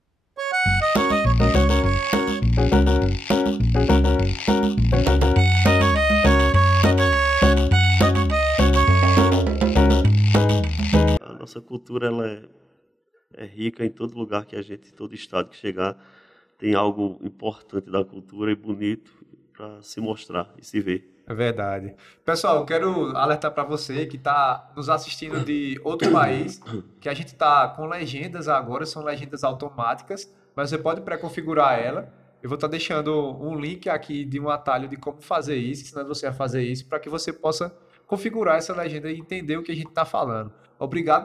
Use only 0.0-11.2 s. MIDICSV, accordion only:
0, 0, Header, 1, 2, 480
1, 0, Start_track
1, 0, Tempo, 293542
1, 1083, Time_signature, 4, 2, 24, 8
1, 18268, End_track
2, 0, Start_track
2, 0, Title_t, "Accordion"
2, 0, Program_c, 0, 21
2, 621, Note_on_c, 0, 73, 74
2, 836, Note_off_c, 0, 73, 0
2, 857, Note_on_c, 0, 78, 94
2, 1298, Note_off_c, 0, 78, 0
2, 1337, Note_on_c, 0, 75, 82
2, 1555, Note_off_c, 0, 75, 0
2, 1586, Note_on_c, 0, 73, 80
2, 1815, Note_on_c, 0, 75, 81
2, 1823, Note_off_c, 0, 73, 0
2, 2034, Note_off_c, 0, 75, 0
2, 2051, Note_on_c, 0, 73, 72
2, 2158, Note_off_c, 0, 73, 0
2, 2290, Note_on_c, 0, 75, 62
2, 2512, Note_off_c, 0, 75, 0
2, 2524, Note_on_c, 0, 73, 65
2, 2744, Note_off_c, 0, 73, 0
2, 2768, Note_on_c, 0, 73, 65
2, 2981, Note_off_c, 0, 73, 0
2, 3006, Note_on_c, 0, 73, 66
2, 3903, Note_off_c, 0, 73, 0
2, 8778, Note_on_c, 0, 78, 90
2, 9221, Note_off_c, 0, 78, 0
2, 9257, Note_on_c, 0, 75, 88
2, 9501, Note_off_c, 0, 75, 0
2, 9504, Note_on_c, 0, 73, 84
2, 9721, Note_off_c, 0, 73, 0
2, 9731, Note_on_c, 0, 75, 92
2, 10225, Note_off_c, 0, 75, 0
2, 10228, Note_on_c, 0, 73, 86
2, 10665, Note_off_c, 0, 73, 0
2, 10704, Note_on_c, 0, 73, 82
2, 11143, Note_off_c, 0, 73, 0
2, 11184, Note_on_c, 0, 75, 86
2, 11288, Note_off_c, 0, 75, 0
2, 11428, Note_on_c, 0, 73, 97
2, 12311, Note_off_c, 0, 73, 0
2, 12635, Note_on_c, 0, 78, 94
2, 13067, Note_off_c, 0, 78, 0
2, 13114, Note_on_c, 0, 75, 94
2, 13215, Note_off_c, 0, 75, 0
2, 13340, Note_on_c, 0, 73, 72
2, 13445, Note_off_c, 0, 73, 0
2, 13590, Note_on_c, 0, 75, 80
2, 14023, Note_off_c, 0, 75, 0
2, 14070, Note_on_c, 0, 73, 70
2, 14172, Note_off_c, 0, 73, 0
2, 14314, Note_on_c, 0, 73, 81
2, 15192, Note_off_c, 0, 73, 0
2, 18268, End_track
0, 0, End_of_file